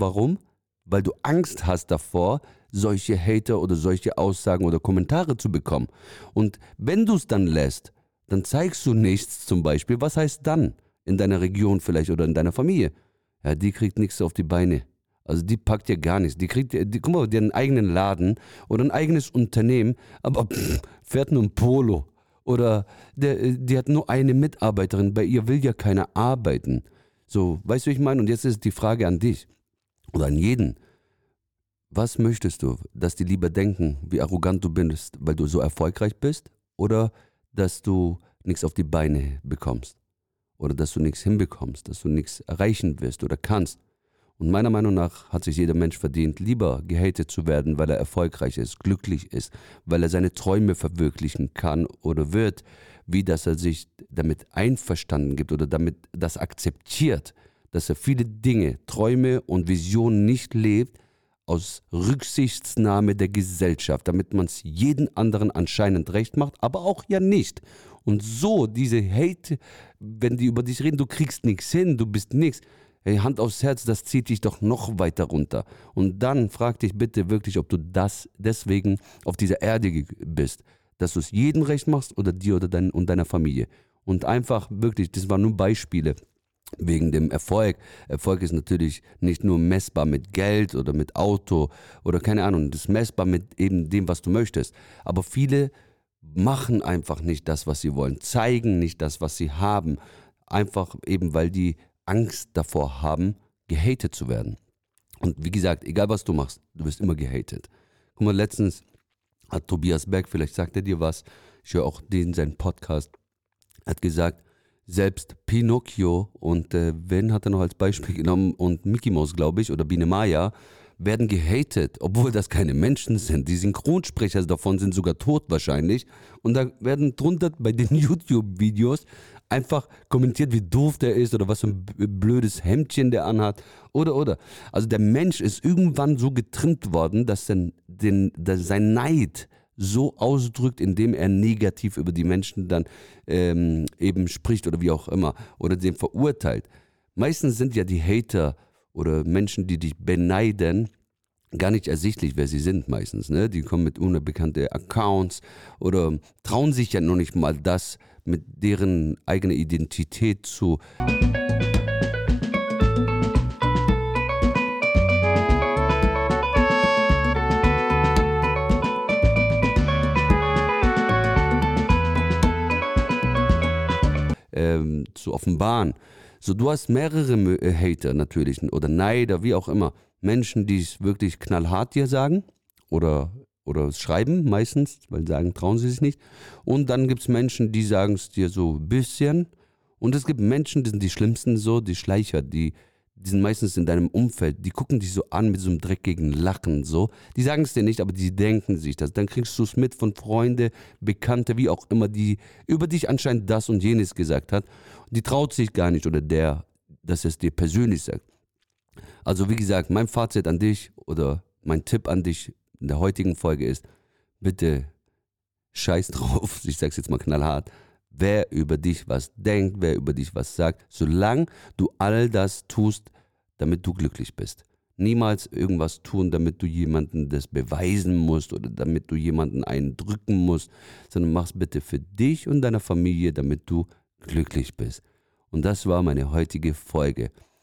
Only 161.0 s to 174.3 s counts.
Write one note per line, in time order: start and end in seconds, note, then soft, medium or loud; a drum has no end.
161.00 161.12 B1 medium
161.07 161.18 A3 medium
161.07 161.20 B4 medium
161.07 snare medium
161.20 161.33 A1 medium
161.20 161.41 B3 medium
161.20 kick medium
161.20 snare medium
161.20 muted conga soft
161.35 161.60 C#5 medium
161.49 162.37 A1 medium
161.49 161.68 C#4 medium
161.60 161.86 B4 medium
161.60 snare medium
161.74 161.95 A3 medium
161.74 kick medium
161.74 high conga medium
161.88 162.13 C#5 medium
162.01 muted steel-string acoustic guitar stroke medium
162.01 snare medium
162.14 162.27 B4 medium
162.28 162.39 B3 medium
162.28 muted clean electric guitar stroke medium
162.28 kick medium
162.28 snare medium
162.28 muted conga soft
162.42 162.62 A3 medium
162.42 snare medium
162.54 162.80 C#5 medium
162.54 muted conga soft
162.54 high conga medium
162.70 162.89 A3 medium
162.80 163.26 A1 medium
162.80 163.06 A4 medium
162.80 kick medium
162.80 snare medium
162.80 high conga medium
162.96 163.15 B3 medium
163.08 163.33 A4 medium
163.08 muted conga soft
163.22 163.32 A3 medium
163.22 snare medium
163.35 163.46 B1 medium
163.35 163.55 C#4 medium
163.35 muted clean electric guitar stroke medium
163.35 kick medium
163.35 snare medium
163.35 muted conga soft
163.49 snare soft
163.62 164.51 B1 medium
163.62 163.82 D4 medium
163.62 163.87 B4 medium
163.75 snare medium
163.88 164.14 A4 medium
163.88 kick medium
163.88 high conga medium
164.15 164.35 C#4 medium
164.15 164.28 B4 medium
164.29 164.54 C#5 medium
164.42 164.53 B3 medium
164.42 kick medium
164.42 snare medium
164.42 muted conga soft
164.42 high conga medium
164.55 164.75 A3 medium
164.55 164.81 B4 medium
164.55 snare medium
164.68 muted conga soft
164.82 165.08 D5 medium
164.82 muted steel-string acoustic guitar stroke medium
164.95 165.40 F#2 medium
164.95 kick medium
164.95 snare medium
164.95 high conga medium
165.09 165.29 B3 medium
165.09 165.34 D5 medium
165.22 165.77 E4 medium
165.22 165.78 G#4 medium
165.22 snare soft
165.22 muted conga soft
165.35 165.46 A3 medium
165.35 snare medium
165.49 165.61 C#2 medium
165.49 165.70 B3 medium
165.49 kick medium
165.49 snare medium
165.49 muted conga soft
165.62 165.88 C#5 medium
165.76 166.65 C#2 medium
165.76 165.96 C#4 medium
165.76 166.29 E4 medium
165.76 166.29 A4 medium
165.89 166.15 B4 medium
165.89 snare medium
166.03 166.23 A3 medium
166.03 kick medium
166.03 high conga medium
166.16 166.41 C#5 medium
166.29 166.50 C#4 medium
166.29 166.42 F#4 medium
166.29 166.41 A4 medium
166.29 snare medium
166.43 166.55 B4 medium
166.55 166.66 B3 medium
166.55 167.32 A4 loud
166.55 166.81 A4 medium
166.55 167.32 C#5 loud
166.55 kick medium
166.55 snare medium
166.55 muted conga soft
166.70 166.90 A3 medium
166.70 snare medium
166.82 167.08 C#5 medium
166.82 muted conga soft
166.82 high conga medium
166.97 167.17 A3 medium
167.09 167.54 C#2 medium
167.09 kick medium
167.09 snare medium
167.09 high conga medium
167.24 167.44 B3 medium
167.35 169.19 F#4 medium
167.35 169.19 A4 medium
167.35 167.62 A4 medium
167.35 muted conga soft
167.50 167.60 A3 medium
167.50 snare medium
167.63 167.75 D2 medium
167.63 167.84 B3 medium
167.63 167.89 B4 medium
167.63 kick medium
167.63 snare medium
167.63 muted conga soft
167.77 snare soft
167.90 168.79 D2 medium
167.90 168.10 C#4 medium
167.90 168.15 B4 medium
168.04 snare medium
168.16 168.37 A3 medium
168.16 168.42 A4 medium
168.16 kick medium
168.16 high conga medium
168.16 low conga medium
168.42 168.64 C#4 medium
168.42 168.56 B4 medium
168.42 low conga medium
168.56 168.82 C#5 medium
168.70 168.81 B3 medium
168.70 kick medium
168.70 snare medium
168.70 muted conga soft
168.70 high conga medium
168.82 169.04 A3 medium
168.82 169.08 B4 medium
168.82 snare medium
168.96 muted conga soft
169.09 169.30 A3 medium
169.09 169.35 D5 medium
169.09 snare soft
169.09 high conga medium
169.22 169.68 A1 medium
169.22 kick medium
169.22 snare medium
169.22 high conga medium
169.36 169.57 B3 medium
169.36 169.62 D5 medium
169.36 high conga medium
169.50 snare soft
169.50 low conga medium
169.62 169.74 A3 medium
169.62 169.76 B4 medium
169.62 snare medium
169.62 low conga medium
169.75 170.65 D2 loud
169.75 171.87 A3 medium
169.75 169.96 B3 medium
169.75 171.87 D5 soft
169.75 171.87 F#5 medium
169.75 kick medium
169.75 snare medium
169.75 crash medium
169.75 muted conga soft
169.88 170.15 C#5 medium
170.03 170.23 C#4 medium
170.16 170.42 B4 medium
170.16 snare medium
170.30 170.50 A3 medium
170.30 170.84 G#4 medium
170.30 kick medium
170.30 muted conga soft
170.30 high conga loud
170.42 170.68 C#5 medium
170.56 170.76 C#4 medium
170.56 snare medium
170.69 170.82 B4 medium
170.82 170.93 B3 medium
170.82 171.63 F#4 medium
170.82 171.08 A4 medium
170.82 kick medium
170.82 snare medium
170.82 muted conga soft
170.96 171.16 A3 medium
170.96 snare medium
171.09 171.32 A1 medium
171.09 171.35 C#5 medium
171.09 muted conga soft
171.09 high conga medium
171.23 171.43 A3 medium
171.23 snare soft
171.36 171.81 D2 medium
171.36 171.61 A4 medium
171.36 kick medium
171.36 snare medium
171.51 171.70 B3 medium
171.62 171.88 A4 medium
171.62 high conga medium
171.76 171.87 A3 medium
171.76 snare medium
171.89 172.78 E2 loud
171.89 172.10 B3 medium
171.89 174.00 G#4 medium
171.89 172.15 B4 medium
171.89 174.00 E5 medium
171.89 174.34 F#5 medium
171.89 kick medium
171.89 snare medium
171.89 muted conga soft
172.04 snare soft
172.15 172.37 C#4 medium
172.15 172.41 B4 medium
172.15 low conga medium
172.30 snare medium
172.43 172.63 B3 medium
172.43 172.68 A4 medium
172.43 kick medium
172.43 muted conga soft
172.43 high conga loud
172.70 172.90 D4 medium
172.70 172.82 B4 medium
172.82 173.08 C#5 medium
172.96 173.07 C#4 medium
172.96 kick medium
172.96 snare medium
172.96 muted conga soft
173.09 173.30 B3 medium
173.09 173.35 B4 medium
173.09 snare medium
173.23 173.45 B1 medium
173.23 muted conga soft
173.23 high conga medium
173.35 173.56 B3 medium
173.35 173.61 C#5 medium
173.49 173.94 E2 medium
173.49 kick loud
173.49 snare medium
173.49 high conga medium
173.62 173.83 C#4 medium
173.62 173.88 C#5 medium
173.89 174.01 B4 medium
173.89 snare medium
174.02 174.34 D2 loud
174.02 174.34 A3 soft
174.02 174.23 D4 medium
174.02 174.34 D5 soft
174.02 kick medium
174.02 snare medium
174.02 muted conga soft
174.15 muted clean electric guitar stroke medium
174.15 snare soft
174.30 174.34 C#4 medium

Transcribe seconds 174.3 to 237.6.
ähm, zu offenbaren. So, du hast mehrere äh, Hater natürlich oder Neider, wie auch immer. Menschen, die es wirklich knallhart dir sagen oder, oder schreiben meistens, weil sagen, trauen sie sich nicht. Und dann gibt es Menschen, die sagen es dir so ein bisschen und es gibt Menschen, die sind die schlimmsten so, die Schleicher, die, die sind meistens in deinem Umfeld, die gucken dich so an mit so einem dreckigen Lachen, so. Die sagen es dir nicht, aber die denken sich das. Dann kriegst du es mit von Freunde, Bekannte, wie auch immer, die über dich anscheinend das und jenes gesagt hat. Die traut sich gar nicht oder der, dass es dir persönlich sagt. Also wie gesagt, mein Fazit an dich oder mein Tipp an dich in der heutigen Folge ist, bitte scheiß drauf, ich sag's jetzt mal knallhart, wer über dich was denkt, wer über dich was sagt, solange du all das tust, damit du glücklich bist. Niemals irgendwas tun, damit du jemanden das beweisen musst oder damit du jemanden eindrücken musst, sondern mach's bitte für dich und deine Familie, damit du glücklich bist. Und das war meine heutige Folge.